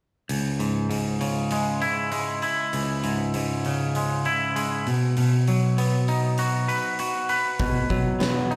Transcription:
0.29 C#2, open hi-hat
0.59 G#2, open hi-hat
0.90 G#2, open hi-hat
1.21 C#3, open hi-hat
1.51 G#3, open hi-hat
1.82 E4, open hi-hat
2.12 G#3, open hi-hat
2.42 E4, open hi-hat
2.73 C#2, open hi-hat
3.04 G#2, open hi-hat
3.34 G#2, open hi-hat
3.65 C#3, open hi-hat
3.95 G#3, open hi-hat
4.25 E4, open hi-hat
4.56 G#3, open hi-hat
4.87 B2, open hi-hat
5.17 B2, open hi-hat
5.48 F#3, open hi-hat
5.78 B3, open hi-hat
6.08 D#4, open hi-hat
6.38 F#4, open hi-hat
6.68 B4, open hi-hat
6.99 F#4, open hi-hat
7.29 B4, open hi-hat
7.59 B2, kick, open hi-hat
7.90 F#3, kick, open hi-hat
8.20 B3, snare, open hi-hat
8.51 D#4, open hi-hat

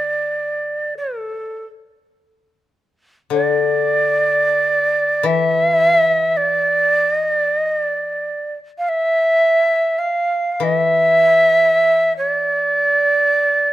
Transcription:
Already playing: D3 D5
0.98 A4
3.30 D3 D5
5.23 E3 E5
6.37 D5
7.14 D#5
7.35 D5
7.58 D#5
7.79 D5
8.78 F5
8.89 E5
9.99 F5
10.52 F5
10.60 E3 E5
12.17 D5

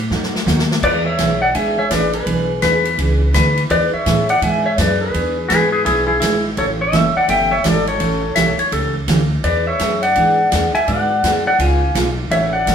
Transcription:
0.10 F#2 B2 F#3 A3 D#4 F#4, snare
0.23 snare
0.35 snare
0.46 D#2 B2 F#3 A3 D#4 F#4, snare, hi-hat pedal
0.59 snare
0.71 snare
0.83 E2 E3 B3 D4 G#4 B4 D5, kick, crash
1.06 C#5 E5
1.19 B1 E3 B3 D4 G#4, snare, hi-hat pedal, ride
1.42 D5 F#5
1.54 G#1 E3 B3 D4 G#4 E5 G#5, ride
1.79 C#5 E5
1.90 A1 E3 B3 D4 G#4 B4 D5, snare, hi-hat pedal, ride
2.13 G#4 B4, ride
2.26 B1 E3 B3 D4 G#4, ride
2.62 E2 E3 B3 D4 G#4 B4, snare, hi-hat pedal, ride
2.85 ride
2.98 C#2 E3 B3 D4 G#4, ride
3.33 D2 E3 B3 D4 G#4 B4, snare, hi-hat pedal, ride
3.57 ride
3.70 E2 E3 B3 D4 G#4 B4 D5, ride
3.93 C#5 E5, muted upright bass stroke
4.06 A2 E3 B3 D4 G#4, snare, hi-hat pedal, ride
4.29 D5 F#5, ride
4.42 G#2 E3 B3 D4 G#4 E5 G#5, ride
4.66 C#5 E5
4.78 F#2 E3 B3 D4 G#4 B4 D5, snare, hi-hat pedal, ride
5.01 G#4 B4
5.14 E2 E3 B3 D4 G#4, ride
5.49 G#2 E3 B3 D4 G#4 B4, snare, hi-hat pedal, ride
5.72 G#4 B4
5.85 B1 E3 B3 D4 E4 G#4, ride
6.07 E4 G#4
6.20 G#1 E3 B3 D4 E4 G#4, snare, hi-hat pedal, ride
6.57 A1 C#3 E3 A3 C#4 G4 A4 C#5, ride
6.81 C#5 E5
6.92 F#1 C#3 E3 A3 C#4 G4, snare, hi-hat pedal, ride
7.15 D5 F#5, muted upright bass stroke
7.28 G1 C#3 E3 A3 C#4 G4 E5 G5, ride
7.51 C#5 E5
7.63 G#1 C#3 E3 A3 C#4 G4 A4 D5, snare, hi-hat pedal, ride
7.87 A4 C#5, ride
7.99 A1 C#3 E3 A3 C#4 G4, ride
8.36 B1 C#3 E3 A3 C#4 G4 E5, snare, hi-hat pedal, ride
8.59 C#5, muted upright bass stroke, ride
8.72 C#2 C#3 E3 A3 C#4 G4 A4, ride
9.08 D2 C#3 E3 A3 C#4 G4, snare, hi-hat pedal, ride
9.43 E2 E3 B3 D4 G#4 B4 D5, ride
9.67 C#5 E5
9.79 F#2 E3 B3 D4 G#4, snare, hi-hat pedal, ride
10.03 D5 F#5, ride
10.16 G#2 E3 B3 D4 G#4, ride
10.52 E2 E3 B3 D4 G#4, snare, hi-hat pedal, ride
10.75 E5 G#5, muted upright bass stroke, ride
10.88 G#2 D3 F#3 B3 F#4 G#4 D5 F#5, ride
11.23 F#2 D3 F#3 B3 F#4 G#4, snare, hi-hat pedal, ride
11.47 D5 F#5
11.58 C#2 C#3 G#3 B3 F4 G#4 F5 G#5, ride
11.94 B1 C#3 G#3 B3 F4 G#4, snare, hi-hat pedal, ride
12.31 A1 C#3 E3 A3 C#4 F#4 C#5 E5, ride
12.53 D5 F#5
12.66 G#1 C#3 E3 A3 C#4 F#4, snare, hi-hat pedal, ride

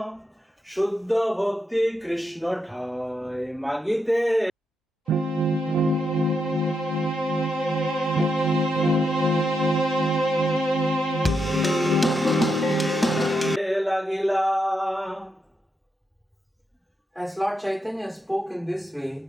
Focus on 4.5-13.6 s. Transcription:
5.08 D#3 G#3 C4 F4 C5
5.67 D#3 G#3
5.72 C4 F4
8.16 D#3 G#3 C4 F4
8.76 D#3 G#3
8.81 C4 F4
11.24 D#3 G3 C4 G4, kick, ride
11.64 F4, ride
11.83 D#3 G3
11.88 C4 G4
12.02 snare, ride
12.25 D#4, snare
12.41 snare, ride
12.63 C5
12.80 ride
13.03 snare, ride
13.17 G4, snare
13.41 ride

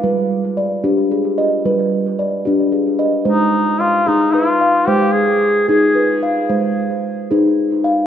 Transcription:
Already playing: F5
0.03 G3 B4
0.57 D5
0.84 D4 G4
1.12 G#4
1.38 D#5
1.65 G3 B4
2.19 D5
2.45 D4 G4
2.72 G#4
2.99 D#5
3.25 G#3 D#4 C5
3.80 F4 F5
4.07 D#4 G#4
4.33 F4 B4
4.61 F5
4.87 G#3 G4 C5
5.13 G#4
5.68 D#4 G#4
5.95 B4
6.23 F5
6.49 G#3 C5
7.31 D#4 G#4
7.84 F5

